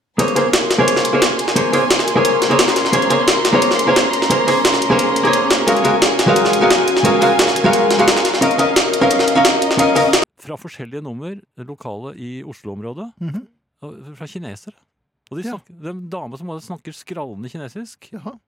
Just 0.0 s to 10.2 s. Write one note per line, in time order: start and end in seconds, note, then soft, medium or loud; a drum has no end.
0.18 0.33 A#3 medium
0.18 8.38 C#4 medium
0.18 0.34 G#4 medium
0.18 5.64 A#4 medium
0.18 0.34 C5 medium
0.18 0.34 C#5 medium
0.18 2.91 G#5 medium
0.18 5.64 C6 medium
0.18 closed hi-hat medium
0.28 closed hi-hat soft
0.35 0.46 A#3 medium
0.35 0.46 G#4 medium
0.35 0.46 C5 medium
0.35 0.47 C#5 medium
0.35 closed hi-hat medium
0.53 snare loud
0.53 closed hi-hat medium
0.71 snare medium
0.71 closed hi-hat medium
0.78 1.11 A#3 medium
0.78 1.11 G#4 medium
0.78 1.12 C5 medium
0.78 1.12 C#5 loud
0.88 closed hi-hat medium
0.96 snare soft
1.05 closed hi-hat medium
1.13 1.23 A#3 medium
1.13 1.23 G#4 medium
1.13 1.23 C5 medium
1.13 1.24 C#5 loud
1.22 snare loud
1.22 closed hi-hat medium
1.39 closed hi-hat medium
1.48 snare soft
1.56 1.71 A#3 medium
1.56 1.71 G#4 medium
1.56 1.71 C5 medium
1.56 1.72 C#5 medium
1.56 closed hi-hat medium
1.73 1.83 A#3 medium
1.73 1.83 G#4 medium
1.73 1.84 C5 medium
1.73 1.84 C#5 medium
1.73 closed hi-hat medium
1.73 open hi-hat medium
1.91 snare loud
1.91 closed hi-hat medium
1.99 snare soft
2.08 closed hi-hat medium
2.16 2.48 A#3 medium
2.16 2.49 G#4 medium
2.16 2.49 C5 medium
2.16 2.49 C#5 loud
2.25 closed hi-hat medium
2.42 snare soft
2.42 closed hi-hat medium
2.50 2.60 A#3 medium
2.50 2.60 G#4 medium
2.50 2.60 C5 medium
2.50 2.61 C#5 loud
2.50 closed hi-hat soft
2.59 snare loud
2.59 closed hi-hat medium
2.68 snare medium
2.76 snare soft
2.76 closed hi-hat medium
2.85 snare soft
2.93 3.08 A#3 medium
2.93 3.08 G#4 medium
2.93 3.08 C5 medium
2.93 3.09 C#5 medium
2.93 5.65 A#5 medium
2.93 closed hi-hat medium
3.02 closed hi-hat soft
3.10 3.20 A#3 medium
3.10 3.20 G#4 medium
3.10 3.21 C5 medium
3.10 3.21 C#5 medium
3.10 closed hi-hat medium
3.28 snare loud
3.28 closed hi-hat medium
3.45 snare medium
3.45 closed hi-hat medium
3.53 3.85 A#3 medium
3.53 3.86 G#4 medium
3.53 3.86 C5 medium
3.53 3.86 C#5 loud
3.62 closed hi-hat medium
3.71 snare soft
3.79 closed hi-hat medium
3.87 3.97 A#3 medium
3.87 3.97 G#4 medium
3.87 3.98 C5 medium
3.87 3.98 C#5 loud
3.96 snare loud
3.96 closed hi-hat medium
4.13 closed hi-hat medium
4.22 snare soft
4.30 4.45 A#3 medium
4.30 4.45 G#4 medium
4.30 4.45 C5 medium
4.30 4.46 C#5 medium
4.30 closed hi-hat medium
4.47 4.57 A#3 medium
4.47 4.57 G#4 medium
4.47 4.58 C5 medium
4.47 4.58 C#5 medium
4.47 closed hi-hat medium
4.47 open hi-hat medium
4.65 snare loud
4.65 closed hi-hat medium
4.74 snare soft
4.82 closed hi-hat medium
4.90 5.22 A#3 medium
4.90 5.23 G#4 medium
4.90 5.23 C5 medium
4.90 5.24 C#5 loud
4.99 closed hi-hat medium
5.16 closed hi-hat medium
5.23 5.65 A#3 medium
5.23 5.65 G#4 medium
5.23 5.66 C5 medium
5.23 5.67 C#5 loud
5.23 closed hi-hat soft
5.33 closed hi-hat medium
5.50 snare medium
5.50 closed hi-hat medium
5.67 5.82 G#3 medium
5.67 5.82 F#4 medium
5.67 8.39 F#4 medium
5.67 5.82 A#4 medium
5.67 10.24 A#4 medium
5.67 5.83 C#5 medium
5.67 10.24 F5 medium
5.67 5.83 F5 medium
5.67 8.39 G#5 medium
5.67 closed hi-hat medium
5.76 closed hi-hat soft
5.84 5.94 G#3 medium
5.84 5.94 F#4 medium
5.84 5.95 A#4 medium
5.84 5.95 C#5 medium
5.84 5.95 F5 medium
5.84 closed hi-hat medium
6.02 snare loud
6.02 closed hi-hat medium
6.19 snare medium
6.19 closed hi-hat medium
6.27 6.60 G#3 medium
6.27 6.60 F#4 medium
6.27 6.60 A#4 medium
6.27 6.60 C#5 medium
6.27 6.61 F5 loud
6.36 closed hi-hat medium
6.45 snare soft
6.53 closed hi-hat medium
6.61 6.71 G#3 medium
6.61 6.71 F#4 medium
6.61 6.72 A#4 medium
6.61 6.72 C#5 medium
6.61 6.72 F5 loud
6.70 snare loud
6.70 closed hi-hat medium
6.88 closed hi-hat medium
6.97 snare soft
7.04 7.19 G#3 medium
7.04 7.19 F#4 medium
7.04 7.20 A#4 medium
7.04 7.20 C#5 medium
7.04 7.20 F5 medium
7.04 closed hi-hat medium
7.21 7.31 G#3 medium
7.21 7.32 F#4 medium
7.21 7.32 A#4 medium
7.21 7.32 C#5 medium
7.21 7.32 F5 medium
7.21 closed hi-hat medium
7.21 open hi-hat medium
7.39 snare loud
7.39 closed hi-hat medium
7.48 snare soft
7.56 closed hi-hat medium
7.64 7.97 G#3 medium
7.64 7.97 F#4 medium
7.64 7.97 A#4 medium
7.64 7.97 C#5 medium
7.64 7.98 F5 loud
7.73 closed hi-hat medium
7.91 snare soft
7.91 closed hi-hat medium
7.98 8.08 G#3 medium
7.98 8.09 F#4 medium
7.98 8.09 A#4 medium
7.98 8.09 C#5 medium
7.98 8.09 F5 loud
7.98 closed hi-hat soft
8.08 snare loud
8.08 closed hi-hat medium
8.17 snare medium
8.25 snare soft
8.25 closed hi-hat medium
8.34 snare soft
8.41 8.56 C#4 medium
8.41 10.24 C#4 medium
8.41 8.57 A#4 medium
8.41 10.24 D#5 medium
8.41 8.57 D#5 medium
8.41 8.57 F5 medium
8.41 closed hi-hat medium
8.51 closed hi-hat soft
8.58 8.69 C#4 medium
8.58 8.69 A#4 medium
8.58 8.69 D#5 medium
8.58 8.69 F5 medium
8.58 closed hi-hat medium
8.76 snare loud
8.76 closed hi-hat medium
8.93 closed hi-hat medium
9.01 9.34 C#4 medium
9.01 9.34 A#4 medium
9.01 9.35 D#5 medium
9.01 9.35 F5 loud
9.11 closed hi-hat medium
9.19 snare soft
9.28 closed hi-hat medium
9.35 9.46 C#4 medium
9.35 9.46 A#4 medium
9.35 9.46 D#5 medium
9.35 9.46 F5 loud
9.45 snare loud
9.45 closed hi-hat medium
9.62 closed hi-hat medium
9.71 snare soft
9.78 9.93 C#4 medium
9.78 9.94 A#4 medium
9.78 9.94 D#5 medium
9.78 9.94 F5 medium
9.78 closed hi-hat medium
9.95 10.06 C#4 medium
9.95 10.06 A#4 medium
9.95 10.06 D#5 medium
9.95 10.07 F5 medium
9.95 closed hi-hat medium
9.95 open hi-hat medium
10.13 snare loud
10.13 closed hi-hat medium